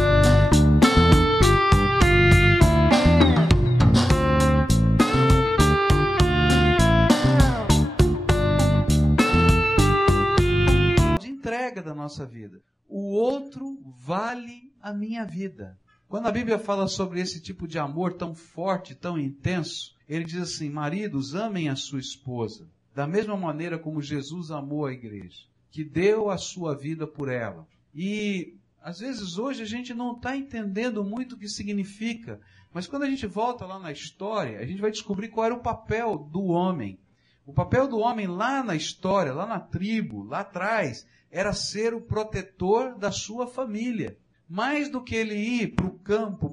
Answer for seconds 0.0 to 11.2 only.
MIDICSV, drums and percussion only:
0, 0, Header, 1, 2, 480
1, 0, Start_track
1, 0, Key_signature, -1, "minor"
1, 0, Tempo, 597015
1, 1622, Time_signature, 7, 3, 24, 8
1, 8980, End_track
2, 0, Start_track
2, 0, Title_t, "Drums"
2, 187, Note_on_c, 9, 38, 36
2, 187, Note_on_c, 9, 42, 53
2, 267, Note_off_c, 9, 38, 0
2, 267, Note_off_c, 9, 42, 0
2, 426, Note_on_c, 9, 42, 55
2, 506, Note_off_c, 9, 42, 0
2, 661, Note_on_c, 9, 38, 113
2, 661, Note_on_c, 9, 42, 82
2, 742, Note_off_c, 9, 38, 0
2, 742, Note_off_c, 9, 42, 0
2, 902, Note_on_c, 9, 36, 70
2, 903, Note_on_c, 9, 42, 58
2, 983, Note_off_c, 9, 36, 0
2, 983, Note_off_c, 9, 42, 0
2, 1145, Note_on_c, 9, 42, 88
2, 1226, Note_off_c, 9, 42, 0
2, 1383, Note_on_c, 9, 36, 85
2, 1388, Note_on_c, 9, 42, 60
2, 1463, Note_off_c, 9, 36, 0
2, 1469, Note_off_c, 9, 42, 0
2, 1620, Note_on_c, 9, 42, 81
2, 1621, Note_on_c, 9, 36, 104
2, 1700, Note_off_c, 9, 42, 0
2, 1702, Note_off_c, 9, 36, 0
2, 1861, Note_on_c, 9, 36, 67
2, 1862, Note_on_c, 9, 42, 64
2, 1941, Note_off_c, 9, 36, 0
2, 1942, Note_off_c, 9, 42, 0
2, 2102, Note_on_c, 9, 36, 66
2, 2103, Note_on_c, 9, 42, 63
2, 2182, Note_off_c, 9, 36, 0
2, 2184, Note_off_c, 9, 42, 0
2, 2342, Note_on_c, 9, 38, 64
2, 2423, Note_off_c, 9, 38, 0
2, 2581, Note_on_c, 9, 47, 75
2, 2662, Note_off_c, 9, 47, 0
2, 2702, Note_on_c, 9, 47, 61
2, 2783, Note_off_c, 9, 47, 0
2, 2820, Note_on_c, 9, 36, 103
2, 2820, Note_on_c, 9, 45, 77
2, 2900, Note_off_c, 9, 36, 0
2, 2900, Note_off_c, 9, 45, 0
2, 3056, Note_on_c, 9, 43, 96
2, 3137, Note_off_c, 9, 43, 0
2, 3177, Note_on_c, 9, 38, 75
2, 3258, Note_off_c, 9, 38, 0
2, 3296, Note_on_c, 9, 42, 75
2, 3298, Note_on_c, 9, 36, 93
2, 3377, Note_off_c, 9, 42, 0
2, 3379, Note_off_c, 9, 36, 0
2, 3537, Note_on_c, 9, 42, 46
2, 3617, Note_off_c, 9, 42, 0
2, 3777, Note_on_c, 9, 42, 51
2, 3857, Note_off_c, 9, 42, 0
2, 4017, Note_on_c, 9, 38, 103
2, 4017, Note_on_c, 9, 42, 76
2, 4097, Note_off_c, 9, 38, 0
2, 4097, Note_off_c, 9, 42, 0
2, 4257, Note_on_c, 9, 42, 51
2, 4261, Note_on_c, 9, 36, 60
2, 4338, Note_off_c, 9, 42, 0
2, 4341, Note_off_c, 9, 36, 0
2, 4499, Note_on_c, 9, 42, 77
2, 4580, Note_off_c, 9, 42, 0
2, 4740, Note_on_c, 9, 42, 58
2, 4742, Note_on_c, 9, 36, 75
2, 4820, Note_off_c, 9, 42, 0
2, 4823, Note_off_c, 9, 36, 0
2, 4980, Note_on_c, 9, 42, 76
2, 4984, Note_on_c, 9, 36, 99
2, 5060, Note_off_c, 9, 42, 0
2, 5064, Note_off_c, 9, 36, 0
2, 5223, Note_on_c, 9, 38, 32
2, 5223, Note_on_c, 9, 42, 53
2, 5303, Note_off_c, 9, 38, 0
2, 5303, Note_off_c, 9, 42, 0
2, 5461, Note_on_c, 9, 42, 52
2, 5541, Note_off_c, 9, 42, 0
2, 5705, Note_on_c, 9, 38, 98
2, 5705, Note_on_c, 9, 42, 80
2, 5786, Note_off_c, 9, 38, 0
2, 5786, Note_off_c, 9, 42, 0
2, 5946, Note_on_c, 9, 38, 31
2, 5946, Note_on_c, 9, 42, 55
2, 5948, Note_on_c, 9, 36, 66
2, 6027, Note_off_c, 9, 38, 0
2, 6027, Note_off_c, 9, 42, 0
2, 6028, Note_off_c, 9, 36, 0
2, 6188, Note_on_c, 9, 42, 77
2, 6269, Note_off_c, 9, 42, 0
2, 6427, Note_on_c, 9, 42, 59
2, 6428, Note_on_c, 9, 36, 72
2, 6508, Note_off_c, 9, 36, 0
2, 6508, Note_off_c, 9, 42, 0
2, 6667, Note_on_c, 9, 42, 80
2, 6668, Note_on_c, 9, 36, 103
2, 6747, Note_off_c, 9, 42, 0
2, 6749, Note_off_c, 9, 36, 0
2, 6908, Note_on_c, 9, 42, 52
2, 6988, Note_off_c, 9, 42, 0
2, 7152, Note_on_c, 9, 42, 51
2, 7233, Note_off_c, 9, 42, 0
2, 7389, Note_on_c, 9, 38, 89
2, 7389, Note_on_c, 9, 42, 75
2, 7469, Note_off_c, 9, 38, 0
2, 7469, Note_off_c, 9, 42, 0
2, 7626, Note_on_c, 9, 42, 57
2, 7627, Note_on_c, 9, 36, 63
2, 7706, Note_off_c, 9, 42, 0
2, 7708, Note_off_c, 9, 36, 0
2, 7866, Note_on_c, 9, 42, 67
2, 7947, Note_off_c, 9, 42, 0
2, 8106, Note_on_c, 9, 36, 63
2, 8106, Note_on_c, 9, 42, 56
2, 8186, Note_off_c, 9, 36, 0
2, 8186, Note_off_c, 9, 42, 0
2, 8345, Note_on_c, 9, 36, 106
2, 8347, Note_on_c, 9, 42, 65
2, 8425, Note_off_c, 9, 36, 0
2, 8427, Note_off_c, 9, 42, 0
2, 8585, Note_on_c, 9, 36, 63
2, 8588, Note_on_c, 9, 42, 56
2, 8665, Note_off_c, 9, 36, 0
2, 8669, Note_off_c, 9, 42, 0
2, 8823, Note_on_c, 9, 36, 64
2, 8824, Note_on_c, 9, 42, 58
2, 8904, Note_off_c, 9, 36, 0
2, 8904, Note_off_c, 9, 42, 0
2, 8980, End_track
0, 0, End_of_file